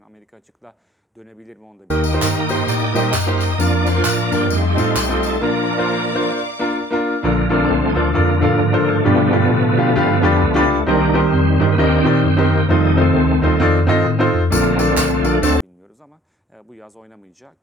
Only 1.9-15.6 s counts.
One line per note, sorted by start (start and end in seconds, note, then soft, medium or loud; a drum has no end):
1.90 2.15 D#2 loud
1.90 2.46 D#3 medium
1.90 2.01 A#3 medium
1.90 2.94 A#3 soft
1.90 2.01 D#4 medium
1.90 2.94 D#4 medium
1.90 2.02 G4 medium
1.90 3.55 G4 medium
1.90 2.02 A#4 medium
1.90 3.57 D#5 medium
1.90 3.57 G5 medium
1.90 4.48 A#5 medium
1.90 3.57 D#6 medium
2.04 tambourine medium
2.12 2.33 A#3 medium
2.12 2.34 D#4 medium
2.12 2.34 G4 medium
2.12 2.34 C5 medium
2.22 2.61 G2 medium
2.22 2.50 A#4 medium
2.22 clap medium
2.22 tambourine medium
2.49 2.74 A#3 medium
2.49 2.74 D#4 medium
2.49 2.74 G4 medium
2.49 2.69 C5 loud
2.49 2.75 C5 medium
2.49 tambourine soft
2.67 2.91 A2 medium
2.67 2.94 D5 loud
2.67 tambourine medium
2.94 3.11 A#2 medium
2.94 3.12 G3 soft
2.94 3.11 A#3 medium
2.94 3.12 A#3 soft
2.94 3.12 D#4 medium
2.94 3.12 G4 medium
2.94 3.12 C5 medium
2.94 3.15 D#5 loud
2.94 tambourine medium
3.13 3.52 F#2 medium
3.13 3.42 F5 loud
3.13 clap medium
3.13 tambourine medium
3.26 3.48 A#3 medium
3.26 3.48 D#4 medium
3.26 3.49 G4 medium
3.26 3.49 C5 medium
3.41 3.60 D#5 loud
3.41 tambourine medium
3.58 3.98 F2 loud
3.58 4.47 F3 medium
3.58 3.84 A#3 medium
3.58 4.47 A#3 soft
3.58 3.84 D4 medium
3.58 4.47 D4 medium
3.58 3.84 F4 medium
3.58 3.85 A#4 medium
3.58 4.50 D5 medium
3.58 3.88 D5 loud
3.58 4.49 F5 medium
3.58 4.49 D6 medium
3.58 tambourine medium
3.86 4.06 C5 loud
3.86 tambourine medium
3.95 4.16 A#3 medium
3.95 4.16 D4 medium
3.95 4.16 F4 medium
3.95 4.17 A#4 medium
4.04 4.28 A2 medium
4.04 4.33 A#4 medium
4.04 clap medium
4.04 tambourine medium
4.31 4.47 G2 medium
4.31 4.50 A#3 medium
4.31 4.50 D4 medium
4.31 4.51 F4 medium
4.31 4.80 G4 loud
4.31 4.51 A#4 medium
4.31 tambourine soft
4.50 4.73 F2 loud
4.50 5.38 G3 medium
4.50 5.38 A3 soft
4.50 5.38 D#4 medium
4.50 5.41 D#5 medium
4.50 5.41 F5 medium
4.50 5.41 A5 medium
4.50 5.41 C6 medium
4.50 tambourine medium
4.77 4.93 A2 medium
4.77 4.94 C4 medium
4.77 4.95 D#4 medium
4.77 4.95 F4 medium
4.77 4.96 F4 medium
4.77 4.95 A4 medium
4.77 tambourine medium
4.95 5.34 B1 medium
4.95 5.25 G4 medium
4.95 clap medium
4.95 tambourine medium
5.09 5.30 C4 medium
5.09 5.31 D#4 medium
5.09 5.31 F4 medium
5.09 5.31 A4 medium
5.23 5.43 A4 medium
5.23 tambourine medium
5.41 6.10 A#2 medium
5.41 6.13 F3 medium
5.41 5.66 A#3 medium
5.41 6.14 A#3 soft
5.41 5.66 D4 medium
5.41 6.14 D4 medium
5.41 5.67 F4 medium
5.41 5.67 A#4 medium
5.41 5.69 A#4 medium
5.41 7.22 D5 medium
5.41 7.22 F5 medium
5.41 7.22 A#5 medium
5.41 7.22 D6 medium
5.70 6.30 A#4 loud
5.77 5.98 A#3 medium
5.77 5.98 D4 medium
5.77 5.99 F4 medium
5.77 5.99 C5 medium
6.14 6.31 F3 soft
6.14 6.38 A#3 medium
6.14 6.31 A#3 soft
6.14 6.39 D4 medium
6.14 6.32 D4 medium
6.14 6.39 F4 medium
6.14 6.39 C5 medium
6.59 6.76 A#3 medium
6.59 6.77 D4 medium
6.59 6.77 F4 medium
6.59 6.77 A#4 loud
6.91 7.12 A#3 medium
6.91 7.13 D4 medium
6.91 7.13 F4 medium
6.91 7.14 A#4 loud
7.23 7.62 A#1 loud
7.23 7.92 A#2 medium
7.23 7.49 D3 medium
7.23 8.11 F3 medium
7.23 7.66 A#3 loud
7.23 7.40 D4 medium
7.23 7.40 F4 medium
7.23 7.40 A4 medium
7.23 7.40 A#4 medium
7.23 7.41 D5 medium
7.49 8.11 D3 medium
7.49 8.08 A3 medium
7.49 7.68 C4 medium
7.49 7.74 D4 medium
7.49 7.75 F4 medium
7.49 7.75 A4 medium
7.49 7.75 A#4 medium
7.49 7.76 D5 medium
7.64 7.69 D4 medium
7.69 7.92 C2 loud
7.69 7.90 C4 loud
7.89 7.96 D#4 medium
7.95 8.12 D2 medium
7.95 8.07 D4 medium
7.95 8.10 D4 loud
7.95 8.07 F4 medium
7.95 8.07 A4 medium
7.95 8.07 A#4 medium
7.95 8.08 C5 medium
8.09 8.15 A3 medium
8.14 8.42 F2 medium
8.14 9.02 D3 medium
8.14 9.02 F3 medium
8.14 8.90 A#3 loud
8.14 8.31 D4 medium
8.14 8.31 F4 medium
8.14 8.31 A4 medium
8.14 8.31 A#4 medium
8.14 8.31 D5 medium
8.41 8.57 A2 loud
8.41 8.58 D4 medium
8.41 8.58 F4 medium
8.41 8.59 A4 medium
8.41 8.59 A#4 medium
8.41 8.59 F5 medium
8.60 8.99 G#2 loud
8.72 8.94 D4 medium
8.72 8.94 F4 medium
8.72 8.94 A4 medium
8.72 8.95 A#4 medium
8.72 8.95 C5 medium
8.88 9.04 A3 loud
9.04 9.74 G2 medium
9.04 9.44 G2 loud
9.04 9.93 B2 medium
9.04 9.32 D3 medium
9.04 9.31 F3 medium
9.04 9.34 G3 loud
9.04 10.84 A3 medium
9.04 9.32 B3 medium
9.04 9.21 D4 medium
9.04 9.22 F4 medium
9.04 9.22 G4 medium
9.04 9.22 B4 medium
9.04 9.22 D5 medium
9.31 10.65 D3 medium
9.31 10.65 F3 medium
9.31 10.65 B3 loud
9.31 9.56 D4 medium
9.31 9.57 F4 medium
9.31 9.57 G4 medium
9.31 9.57 B4 medium
9.31 9.57 D5 medium
9.51 9.74 A2 medium
9.77 9.93 B2 medium
9.77 9.89 D4 medium
9.77 9.89 F4 medium
9.77 9.89 G4 medium
9.77 9.90 B4 medium
9.77 9.90 F5 medium
9.95 10.19 G2 medium
9.95 10.12 D4 medium
9.95 10.13 F4 medium
9.95 10.13 G4 medium
9.95 10.13 B4 medium
9.95 10.13 F5 loud
10.22 10.39 F2 medium
10.22 10.40 D4 medium
10.22 10.40 F4 medium
10.22 10.40 G4 medium
10.22 10.40 B4 medium
10.22 10.41 D5 loud
10.42 10.81 C#2 loud
10.54 10.76 D4 loud
10.54 10.76 F4 medium
10.54 10.77 G4 medium
10.54 10.77 B4 medium
10.54 10.77 D5 loud
10.87 11.26 C2 loud
10.87 11.56 C3 medium
10.87 11.75 D#3 medium
10.87 11.75 G3 medium
10.87 11.20 A#3 loud
10.87 11.03 C4 medium
10.87 11.21 D4 medium
10.87 11.03 D#4 medium
10.87 11.04 G4 medium
10.87 11.04 A#4 medium
10.87 11.04 C5 medium
11.14 11.38 C4 medium
11.14 11.39 D#4 medium
11.14 11.39 G4 medium
11.14 11.39 A#4 medium
11.14 11.39 C5 medium
11.33 11.56 F2 medium
11.33 11.61 C4 loud
11.60 11.76 G2 loud
11.60 11.71 C4 medium
11.60 11.66 D4 loud
11.60 11.71 D#4 medium
11.60 11.71 G4 medium
11.60 11.72 A#4 medium
11.60 11.72 C5 medium
11.72 11.78 B3 medium
11.78 12.01 D#2 medium
11.78 12.66 D#3 medium
11.78 12.03 A#3 medium
11.78 11.95 C4 medium
11.78 12.23 C4 loud
11.78 12.03 D4 medium
11.78 11.95 D#4 medium
11.78 11.95 G4 medium
11.78 12.66 G4 medium
11.78 11.95 A#4 medium
11.78 11.96 D#5 medium
12.04 12.21 A#2 medium
12.04 12.22 C4 medium
12.04 12.22 D#4 medium
12.04 12.22 G4 medium
12.04 12.23 A#4 medium
12.04 12.23 D5 medium
12.23 12.62 F#2 loud
12.23 12.49 C4 loud
12.37 12.58 C4 medium
12.37 12.58 D#4 medium
12.37 12.59 G4 medium
12.37 12.59 A#4 medium
12.37 12.59 C5 medium
12.51 12.70 A#3 medium
12.69 13.08 F2 loud
12.69 13.57 C3 medium
12.69 12.96 D#3 medium
12.69 13.02 G3 medium
12.69 12.96 A3 loud
12.69 12.85 C4 medium
12.69 12.86 D#4 medium
12.69 13.03 D#4 medium
12.69 12.86 F4 medium
12.69 12.86 A4 medium
12.69 12.86 C5 medium
12.96 14.29 D#3 medium
12.96 13.41 A3 medium
12.96 13.21 C4 medium
12.96 14.29 C4 loud
12.96 13.21 D#4 medium
12.96 13.21 F4 medium
12.96 13.21 A4 medium
12.96 13.21 C5 medium
13.15 13.38 D2 loud
13.42 13.57 D#2 loud
13.42 13.59 G3 medium
13.42 13.59 A3 soft
13.42 13.53 C4 medium
13.42 13.53 D#4 medium
13.42 13.59 D#4 medium
13.42 13.54 F4 medium
13.42 13.54 A4 medium
13.42 13.54 C5 medium
13.60 13.83 F2 loud
13.60 13.76 C4 medium
13.60 13.77 D#4 medium
13.60 13.77 F4 medium
13.60 13.77 A4 medium
13.60 13.78 D5 loud
13.87 14.03 G2 medium
13.87 14.04 C4 medium
13.87 14.04 D#4 medium
13.87 14.05 F4 medium
13.87 14.05 A4 medium
13.87 14.05 D#5 loud
14.06 14.29 A2 loud
14.19 14.40 C4 medium
14.19 14.41 D#4 medium
14.19 14.41 F4 medium
14.19 14.41 A4 medium
14.19 14.41 C5 loud
14.33 14.49 F2 medium
14.50 14.90 A#1 loud
14.50 15.20 A#2 medium
14.50 15.39 D3 medium
14.50 14.78 F3 medium
14.50 14.78 A3 medium
14.50 14.77 A#3 medium
14.50 14.78 C4 medium
14.50 14.67 D4 medium
14.50 14.68 F4 medium
14.50 14.68 A4 medium
14.50 14.68 A#4 medium
14.50 14.68 D5 medium
14.50 tambourine medium
14.78 15.39 F3 medium
14.78 15.39 A3 medium
14.78 15.26 C4 loud
14.78 15.03 D4 medium
14.78 15.03 F4 medium
14.78 15.03 A4 medium
14.78 15.03 A#4 medium
14.78 15.03 D5 medium
14.78 tambourine medium
14.97 15.20 C2 medium
14.97 clap loud
14.97 tambourine medium
15.24 15.40 A#1 loud
15.24 15.35 D4 medium
15.24 15.42 D4 medium
15.24 15.35 F4 medium
15.24 15.35 A4 medium
15.24 15.36 A#4 medium
15.24 15.36 D5 medium
15.24 tambourine medium
15.42 15.61 D2 loud
15.42 15.61 D3 medium
15.42 15.61 F#3 medium
15.42 15.61 A3 medium
15.42 15.61 C4 loud
15.42 15.59 D4 medium
15.42 15.59 F#4 medium
15.42 15.61 A4 medium
15.42 15.59 A4 medium
15.42 15.60 C5 medium
15.42 15.60 D5 medium
15.42 tambourine medium